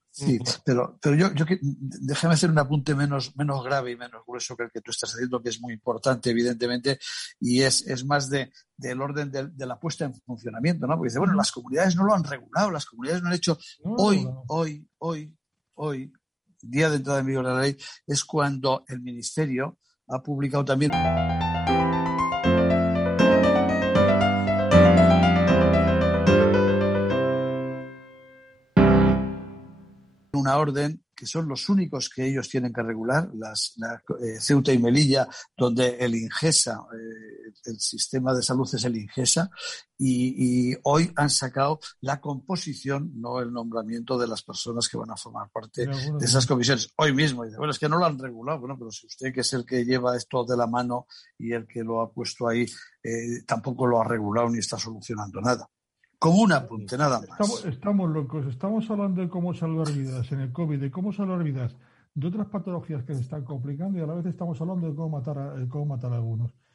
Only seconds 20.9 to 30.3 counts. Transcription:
<<
  \new Staff \with { instrumentName = "Grand piano" } { \time 6/8 \key c \major \tempo 4. = 78 g''16 e''16 f''16 g''16 a''16 f''16 g''16 b''16 a''16 b''16 c'''16 f''16 | c''16 d''16 e''8 d''16 b'16 c''16 dis''16 d''16 fis''16 dis''16 c''16 | d''16 e''16 f''8 e''16 c''16 d''16 f''16 e''16 g''16 f''16 d''16 | c''16 d''16 e''16 c''16 d''16 b'16 c''16 a'16 b'16 c''16 d''16 b'16 |
c''2~ c''8 r8 | <c, g, e g c' e'>8 r2 r8 | }
  \new Staff \with { instrumentName = "Grand piano" } { \time 6/8 \key c \major e,4. <e c' g'>4. | <f, a c' f'>4. <fis, a c' dis'>4. | <g, g b d'>4. <f, g b d'>4. | <e, g c' e'>4. <g, g d' f'>4. |
<c c' e'>4. r4. | r2. | }
>>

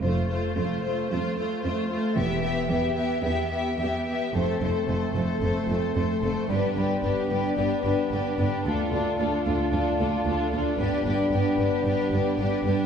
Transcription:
<<
  \new Staff \with { instrumentName = "Violin section" } { \time 4/4 \key f \lydian \tempo 4 = 112 c''8 c''8 c''8 c''8 c''8 c''8 c''8 c''8 | e''8 e''8 e''8 e''8 e''8 e''8 e''8 e''8 | c''8 c''8 c''8 c''8 c''8 c''8 c''8 c''8 | b'8 b'8 b'8 b'8 b'8 b'8 b'8 b'8 |
a'8 a'8 a'8 a'8 a'8 a'8 a'8 a'8 | b'8 b'8 b'8 b'8 b'8 b'8 b'8 b'8 | }
  \new Staff \with { instrumentName = "Violin section" } { \time 4/4 \key f \lydian f'8 f'8 f'8 f'8 f'8 f'8 f'8 f'8 | g'8 g'8 g'8 g'8 g'8 g'8 g'8 g'8 | a'8 a'8 a'8 a'8 a'8 a'8 a'8 a'8 | g'8 g'8 g'8 g'8 g'8 g'8 g'8 g'8 |
f'8 f'8 f'8 f'8 f'8 f'8 f'8 f'8 | g'8 g'8 g'8 g'8 g'8 g'8 g'8 g'8 | }
  \new Staff \with { instrumentName = "Viola section" } { \time 4/4 \key f \lydian a8 a8 a8 a8 a8 a8 a8 a8 | b8 b8 b8 b8 b8 b8 b8 b8 | a8 a8 a8 a8 a8 a8 a8 a8 | d'8 d'8 d'8 d'8 d'8 d'8 d'8 d'8 |
d'8 d'8 d'8 d'8 d'8 d'8 d'8 d'8 | d'8 d'8 d'8 d'8 d'8 d'8 d'8 d'8 | }
  \new Staff \with { instrumentName = "French horn section" } { \time 4/4 \key f \lydian r1 | r1 | <a c'>1 | <b d'>1 |
<a f'>1 | <b d'>1 | }
  \new Staff \with { instrumentName = "Cello section" } { \clef bass \time 4/4 \key f \lydian f,4 f,4 f,4 f,4 | e,4 e,4 e,4 e,4 | f,8 f,8 f,8 f,8 f,8 f,8 f,8 f,8 | g,8 g,8 g,8 g,8 g,8 g,8 g,8 g,8 |
d,8 d,8 d,8 d,8 d,8 d,8 d,8 d,8 | g,8 g,8 g,8 g,8 g,8 g,8 g,8 g,8 | }
  \new Staff \with { instrumentName = "Double bass section" } { \clef bass \time 4/4 \key f \lydian f,,4 r2. | e,,4 r2. | f,,8 f,,8 f,,8 f,,8 f,,8 f,,8 f,,8 f,,8 | g,,8 g,,8 g,,8 g,,8 g,,8 g,,8 g,,8 g,,8 |
d,8 d,8 d,8 d,8 d,8 d,8 d,8 d,8 | g,,8 g,,8 g,,8 g,,8 g,,8 g,,8 g,,8 g,,8 | }
>>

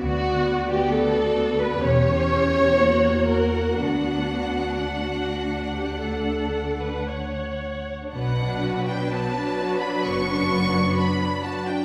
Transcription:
<<
  \new Staff \with { instrumentName = "Violin section" } { \time 4/4 \key b \minor \tempo 4 = 63 d''2 cis''4 fis''4~ | fis''1 | fis''8. g''16 a''8. b''16 cis'''4 b''8 a''16 g''16 | }
  \new Staff \with { instrumentName = "Viola section" } { \time 4/4 \key b \minor << { fis'2 g'4 fis'4~ | fis'4 fis'8. g'16 a'8. b'16 cis''4 | d'1 | } \\ { b2 cis'4 ais4 | b4 r2. | fis1 | } >> }
  \new Staff \with { instrumentName = "Violin section" } { \time 4/4 \key b \minor << { fis'8. g'16 a'8. b'16 cis''4. ais'8 | d'2. r4 | b'1 | } \\ { r1 | r1 | b16 d'16 fis'16 d'16 b16 d'16 fis'16 d'16 b16 d'16 fis'16 d'16 b16 d'16 fis'16 d'16 | } >> }
  \new Staff \with { instrumentName = "Cello section" } { \clef bass \time 4/4 \key b \minor d,2 e,2 | d,1 | b,4 r4 fis,4 r4 | }
  \new Staff \with { instrumentName = "Double bass section" } { \clef bass \time 4/4 \key b \minor d,4 r4 e,,4 r4 | d,4 r2. | b,,4 r4 fis,,4 r4 | }
>>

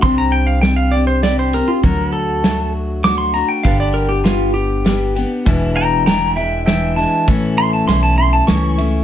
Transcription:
<<
  \new Staff \with { instrumentName = "Pedal steel guitar" } { \time 3/4 \key g \major \tempo 4 = 99 c'''16 bes''16 g''16 f''16 g''16 f''16 d''16 c''16 d''16 c''16 bes'16 f'16 | bes'8 a'4 r8 d'''16 c'''16 bes''16 g''16 | f''16 d''16 bes'16 g'16 f'8 g'4 r8 | r8 <g'' bes''>8 <g'' bes''>8 <e'' g''>8 <e'' g''>8 a''8 |
r8 c'''16 a''16 c'''16 a''16 c'''16 a''16 cis'''4 | }
  \new Staff \with { instrumentName = "Steel-string acoustic guitar" } { \time 3/4 \key g \major <c g c' d' g'>4 <g c' d' g'>8 <c' d' g'>8 <g c' d' g'>8 <c' d' g'>8 | <d fis d' fis'>4 <fis a d' fis'>4 <fis a d' fis'>8 <a d' fis'>8 | <g, d g b d' g'>4 <g b d' g'>4 <g b d' g'>8 <g b d' g'>8 | <e, b, e gis d' e'>4 <e gis d' e'>8 <e gis d' e'>8 <e gis d' e'>8 <e gis d' e'>8 |
<a, e a cis' e'>4 <e a cis' e'>8 <a cis' e'>8 <e a cis' e'>8 <a cis' e'>8 | }
  \new Staff \with { instrumentName = "Upright bass" } { \clef bass \time 3/4 \key g \major c,2. | d,2. | g,,2. | e,,2. |
a,,4 b,,4 cis,4 | }
  \new DrumStaff \with { instrumentName = "Drums" } \drummode { \time 3/4 <bd cymr>4 <cymr sn>4 <cymr sn>8 cymr8 | <bd cymr>4 <cymr sn>4 <cymr sn>4 | <bd cymr>4 <cymr sn>4 <cymr sn>8 cymr8 | <bd cymr>4 <cymr sn>4 <cymr sn>4 |
<bd cymr>4 <cymr sn>4 <cymr sn>8 cymr8 | }
>>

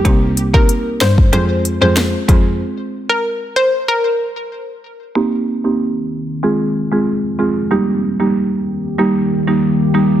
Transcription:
<<
  \new Staff \with { instrumentName = "Synth pluck" } { \time 4/4 \key f \minor \tempo 4 = 94 r8. bes'16 r8 c''16 r16 c''16 r8 c''16 r4 | r8. bes'16 r8 c''16 r16 bes'8. r4 r16 | r1 | r1 | }
  \new Staff \with { instrumentName = "Marimba" } { \time 4/4 \key f \minor <bes c' ees' g'>16 r8 <bes c' ees' g'>16 r4 <aes c' f' aes'>16 r8 <aes c' f' aes'>16 r8 <aes c' f' aes'>16 r16 | r1 | <bes c' ees' g'>16 r8 <bes c' ees' g'>16 r4 <aes c' f' aes'>16 r8 <aes c' f' aes'>16 r8 <aes c' f' aes'>16 r16 | <g bes ees' g'>16 r8 <g bes ees' g'>16 r4 <g bes ees' g'>16 r8 <g bes ees' g'>16 r8 <g bes ees' g'>16 r16 | }
  \new Staff \with { instrumentName = "Ambient pad" } { \time 4/4 \key f \minor << { r1 | r1 | <ees bes g'>2 <f aes aes'>2 | <ees g g'>1 | } \\ { r1 | r1 | c'1 | bes1 | } >> }
  \new Staff \with { instrumentName = "Cello" } { \clef bass \time 4/4 \key f \minor c,4 r8 g,8 f,8. f,8 r16 f,16 r16 | r1 | r1 | r1 | }
  \new DrumStaff \with { instrumentName = "Drums" } \drummode { \time 4/4 <hh bd>8 hh16 bd16 hh8 <hh ss sn>16 bd16 hh8 hh8 <hh ss sn>8 <hh bd>8 | r4 r4 r4 r4 | r4 r4 r4 r4 | r4 r4 r4 r4 | }
>>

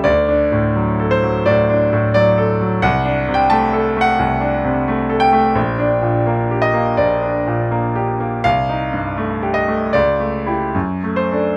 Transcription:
<<
  \new Staff \with { instrumentName = "Grand piano" } { \time 4/4 \key d \phrygian \tempo 4 = 84 d''4. c''8 d''4 d''4 | fis''8. g''16 a''8. fis''4.~ fis''16 g''8~ | g''4. ees''8 d''4 r4 | f''4. ees''8 d''4. c''8 | }
  \new Staff \with { instrumentName = "Grand piano" } { \time 4/4 \key d \phrygian \tuplet 3/2 { d,8 d'8 a,8 fis8 a'8 fis8 a,8 d'8 a,8 fis8 a'8 fis8 } | \tuplet 3/2 { c,8 d'8 c8 a8 a'8 a8 c,8 d'8 c8 a8 a'8 a8 } | \tuplet 3/2 { bes,,8 d'8 bes,8 bes8 g'8 bes8 bes,,8 d'8 bes,8 bes8 g'8 bes8 } | \tuplet 3/2 { c,8 ees'8 g,8 a8 g'8 a8 cis,8 a8 <e' g'>8 fis,8 a8 <d' a'>8 } | }
>>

